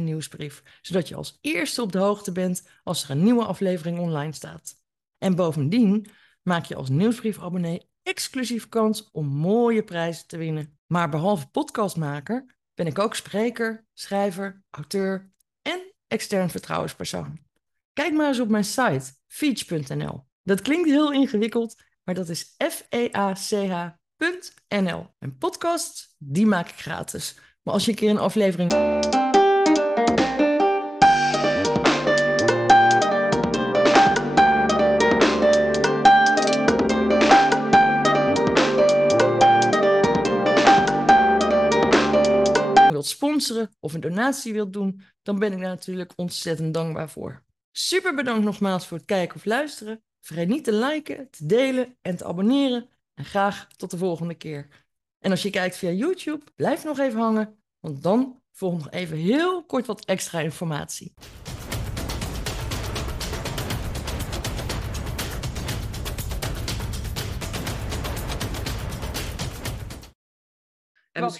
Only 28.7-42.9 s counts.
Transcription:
Already playing: 808-style bass D2
28.71 nylon-string guitar D4, closed hi-hat
29.03 closed hi-hat
29.13 nylon-string guitar C4, closed hi-hat
29.34 nylon-string guitar G4, closed hi-hat
29.66 nylon-string guitar D#4, closed hi-hat
29.76 nylon-string guitar D4, closed hi-hat
29.97 nylon-string guitar A#3
30.07 808-style bass D2, kick, closed hi-hat
30.18 nylon-string guitar C4, kick, snare
30.39 nylon-string guitar D4
30.60 nylon-string guitar G4
31.02 808-style bass G1, ambient pad D3 G3 A#3 G4, nylon-string guitar G5, kick, closed hi-hat, crash
31.34 nylon-string guitar D#5, closed hi-hat
31.44 nylon-string guitar D5
31.55 808-style bass G2
31.64 808-style bass G1, nylon-string guitar A#4, closed hi-hat
31.76 808-style bass G1, kick
31.85 nylon-string guitar C5, snare, clap, closed hi-hat
32.07 nylon-string guitar D5
32.18 closed hi-hat
32.39 808-style bass A#2, closed hi-hat
32.48 nylon-string guitar C5, cross-stick, closed hi-hat
32.70 nylon-string guitar G5, closed hi-hat
32.91 closed hi-hat
33.01 nylon-string guitar D#5, closed hi-hat
33.11 nylon-string guitar D5
33.32 808-style bass G1, nylon-string guitar A#4, kick, closed hi-hat
33.44 808-style bass F1, kick
33.54 nylon-string guitar C5, closed hi-hat
33.75 nylon-string guitar D5
33.85 snare
33.95 nylon-string guitar G5, snare, clap, closed hi-hat
34.07 808-style bass G1, kick
34.16 cross-stick, closed hi-hat
34.37 808-style bass D2, ambient pad A3 C4 G4, nylon-string guitar G5, kick, closed hi-hat
34.69 nylon-string guitar D#5, closed hi-hat
34.79 nylon-string guitar D5
35.00 nylon-string guitar A#4, closed hi-hat
35.11 808-style bass D2, kick
35.21 nylon-string guitar C5, snare, clap, closed hi-hat
35.42 nylon-string guitar D5
35.53 closed hi-hat
35.74 closed hi-hat
35.84 nylon-string guitar C5, cross-stick, closed hi-hat
36.05 nylon-string guitar G5, closed hi-hat
36.26 closed hi-hat
36.37 nylon-string guitar D#5, closed hi-hat
36.42 closed hi-hat
36.47 nylon-string guitar D5, closed hi-hat
36.53 closed hi-hat
36.68 808-style bass D2, nylon-string guitar A#4, kick, cross-stick, closed hi-hat
36.79 808-style bass D2, kick
36.89 nylon-string guitar C5, closed hi-hat
37.10 nylon-string guitar D5
37.21 snare
37.31 nylon-string guitar G5, snare, clap, closed hi-hat
37.52 cross-stick, closed hi-hat
37.73 808-style bass G1, ambient pad D3 G3 A#3, nylon-string guitar G5, kick, closed hi-hat
38.05 nylon-string guitar D#5, closed hi-hat
38.15 nylon-string guitar D5
38.26 808-style bass G2
38.36 808-style bass G1, nylon-string guitar A#4, closed hi-hat
38.47 808-style bass G1, kick
38.56 nylon-string guitar C5, snare, clap, closed hi-hat
38.78 nylon-string guitar D5
38.89 closed hi-hat
39.10 808-style bass A#2, closed hi-hat
39.20 nylon-string guitar C5, cross-stick, closed hi-hat
39.41 nylon-string guitar G5, closed hi-hat
39.62 closed hi-hat
39.73 nylon-string guitar D#5, closed hi-hat
39.83 nylon-string guitar D5
40.03 808-style bass G1, nylon-string guitar A#4, kick, closed hi-hat
40.15 808-style bass F1, kick
40.25 nylon-string guitar C5, closed hi-hat
40.46 nylon-string guitar D5
40.57 snare
40.67 nylon-string guitar G5, snare, clap, closed hi-hat
40.78 808-style bass G1, kick
40.87 cross-stick, closed hi-hat
41.09 808-style bass D2, ambient pad D3 A3 C4, nylon-string guitar G5, kick, closed hi-hat
41.40 nylon-string guitar D#5, closed hi-hat
41.50 nylon-string guitar D5
41.71 nylon-string guitar A#4, closed hi-hat
41.83 808-style bass D2, kick
41.93 nylon-string guitar C5, snare, clap, closed hi-hat
42.13 nylon-string guitar D5
42.25 closed hi-hat
42.46 closed hi-hat
42.55 nylon-string guitar C5, cross-stick, closed hi-hat
42.76 nylon-string guitar G5, closed hi-hat

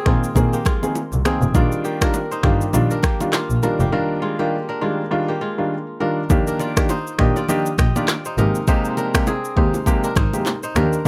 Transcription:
Already playing: kora A#3 C4 D#4 G#4 A#4
0.06 double bass A#1, grand piano D#3 A#3 C4 G#4, kora G#3 F4, finger snap, kick, cross-stick
0.24 shaker
0.36 double bass A#1, grand piano D#3 A#3 C4 G#4, kick, low conga, shaker
0.53 kora A#3 G4, shaker
0.65 kora G#3 F4, finger snap, kick, cross-stick, high bongo, low conga, shaker
0.83 grand piano D#3 A#3 C4 G#4, low bongo, shaker
0.95 high bongo, shaker
1.12 double bass C2, shaker
1.25 grand piano D#3 A#3 C4 G#4, kora C4 G#4, finger snap, cross-stick, low bongo, shaker
1.42 double bass F1, shaker
1.54 double bass A#1, grand piano D#3 G3 D4 F4, kora F4 D5, kick, low conga, shaker
1.72 shaker
1.84 kora A#3 G4, shaker
2.01 grand piano D#3 G3 D4 F4, kora D4 A#4, finger snap, kick, cross-stick, shaker
2.14 high bongo, shaker
2.31 kora D#4 C5, shaker
2.43 double bass G1, grand piano D#3 G3 D4 F4, kora A#3 G4, finger snap, kick, cross-stick
2.61 shaker
2.73 double bass A#1, grand piano D#3 G3 D4 F4, low conga, shaker
2.91 kora D4 A#4, shaker
3.03 kora A#3 G4, finger snap, kick, cross-stick, high bongo, low conga, shaker
3.20 grand piano D#3 G3 D4 F4, low bongo, shaker
3.33 kora A#3 F4, finger snap, cross-stick, clap, high bongo, shaker
3.50 double bass A#1, shaker
3.63 grand piano D#3 G3 D4 F4, kora D4 A#4, low bongo, shaker
3.80 double bass F1, kora A#3 G4, shaker
3.92 grand piano D#3 G3 D4 F4, kora D4 A#4
4.22 kora G#3 F4
4.39 grand piano D#3 G3 D4 F4, kora A#3 G4
4.69 kora D4 A#4
4.81 grand piano D#3 G3 D4 F4, kora G#3 F4
5.11 grand piano D#3 G3 D4 F4
5.28 kora A#3 G4
5.41 kora G#3 F4
5.58 grand piano D#3 G3 D4 F4
6.00 grand piano D#3 G3 D4 F4, kora D4 A#4
6.30 double bass D#2, grand piano D#3 A#3 D4 G4, kick, low conga, shaker
6.47 kora D4 A#4, shaker
6.59 kora F4 D5, low bongo, shaker
6.77 grand piano D#3 A#3 D4 G4, finger snap, kick, cross-stick, shaker
6.89 kora D#4 C5, high bongo, shaker
7.07 shaker
7.19 double bass A#1, grand piano D#3 A#3 D4 G4, kora G4 D#5, finger snap, kick, cross-stick
7.36 kora F4 D5, high bongo, shaker
7.49 grand piano D#3 A#3 D4 G4, kora G4 D#5, low conga, shaker
7.66 shaker
7.78 double bass A#1, kora G4 D#5, finger snap, kick, cross-stick, low conga, shaker
7.96 grand piano D#3 A#3 D4 G4, kora F4 D5, low bongo, shaker
8.08 finger snap, cross-stick, clap, high bongo, shaker
8.25 kora D#4 C5, shaker
8.38 double bass G#1, grand piano C3 G#3 A#3 G4, kora D#4 A#4, low bongo, shaker
8.55 shaker
8.67 grand piano C3 G#3 A#3 G4, kora D#4 C5, kick, low conga, shaker
8.85 shaker
8.97 kora D4 A#4, low bongo, shaker
9.14 grand piano C3 G#3 A#3 G4, finger snap, kick, cross-stick, shaker
9.27 kora C4 G#4, high bongo, shaker
9.45 shaker
9.57 double bass D#2, grand piano C3 G#3 A#3 G4, kora D#4 C5, kick
9.74 high bongo, shaker
9.86 grand piano C3 G#3 A#3 G4, kick, low conga, shaker
10.04 kora D4 A#4, shaker
10.16 double bass G#1, kora D#4 C5, finger snap, kick, cross-stick, low conga, shaker
10.33 grand piano C3 G#3 A#3 G4, low bongo, shaker
10.46 clap, high bongo, shaker
10.63 kora D#4 C5, shaker
10.75 double bass D#2, grand piano D#3 A#3 D4 G4, kora D4 A#4, finger snap, cross-stick, low bongo, shaker
10.93 shaker

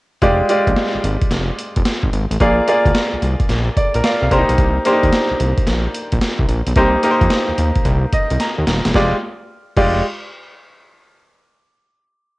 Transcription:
0.22 analog synth bass F1, grand piano G#3 F4 G4 D5, kick, closed hi-hat
0.49 grand piano G#3 F4 G4 D5, closed hi-hat
0.67 analog synth bass A#1, kick, closed hi-hat
0.76 snare, closed hi-hat
0.95 analog synth bass G#1
1.04 analog synth bass G#1, closed hi-hat
1.21 kick, closed hi-hat
1.31 analog synth bass F1, snare, closed hi-hat
1.59 closed hi-hat
1.76 analog synth bass F1, kick, closed hi-hat
1.85 snare, closed hi-hat
2.03 analog synth bass G#1, kick
2.13 analog synth bass G#1, closed hi-hat
2.31 analog synth bass A1, closed hi-hat
2.40 analog synth bass A#1, grand piano A#3 F4 G#4 D5, kick, closed hi-hat
2.68 grand piano A#3 F4 G#4 D5, closed hi-hat
2.85 analog synth bass D2, kick, closed hi-hat
2.95 snare, closed hi-hat
3.13 analog synth bass C2
3.22 analog synth bass C2, closed hi-hat
3.40 kick, closed hi-hat
3.49 analog synth bass A#1, snare, closed hi-hat
3.77 grand piano D5, kick, closed hi-hat
3.94 analog synth bass A#1, grand piano A#4, closed hi-hat
4.04 grand piano D5 F5, snare, closed hi-hat
4.22 analog synth bass C2, grand piano F5
4.31 analog synth bass C2, grand piano A#3 D4 G4 C5 A#5, kick, closed hi-hat
4.38 grand piano D#4
4.49 analog synth bass B1, closed hi-hat
4.58 analog synth bass C2, kick, closed hi-hat
4.85 grand piano A#3 D4 G4 C5, closed hi-hat
4.92 grand piano D#4
5.03 analog synth bass D#2, kick, closed hi-hat
5.13 snare, closed hi-hat
5.31 analog synth bass C2
5.40 analog synth bass C2, closed hi-hat
5.58 kick, closed hi-hat
5.67 analog synth bass A#1, snare, closed hi-hat
5.95 closed hi-hat
6.12 analog synth bass A#1, kick, closed hi-hat
6.21 snare, closed hi-hat
6.39 analog synth bass C2, kick
6.49 analog synth bass A#1, closed hi-hat
6.67 analog synth bass B1, closed hi-hat
6.76 analog synth bass C2, grand piano A#3 D#4 G4 C5, kick, closed hi-hat
7.03 grand piano A#3 D#4 G4 A#4, closed hi-hat
7.11 grand piano C5
7.21 analog synth bass F2, kick, closed hi-hat
7.30 snare, closed hi-hat
7.48 analog synth bass D#2
7.58 analog synth bass D#2, closed hi-hat
7.76 kick, closed hi-hat
7.85 analog synth bass C2, kick, closed hi-hat
8.13 grand piano D#5, kick, closed hi-hat
8.30 analog synth bass C2, closed hi-hat
8.40 grand piano A#5, snare, closed hi-hat
8.58 analog synth bass D#2
8.67 analog synth bass D#1, snare, closed hi-hat
8.85 analog synth bass E1, snare, closed hi-hat
8.94 analog synth bass F1, grand piano G#3 F4 G4 D5, kick, snare
9.77 analog synth bass F1, grand piano G#3 F4 G4 D5, kick, crash

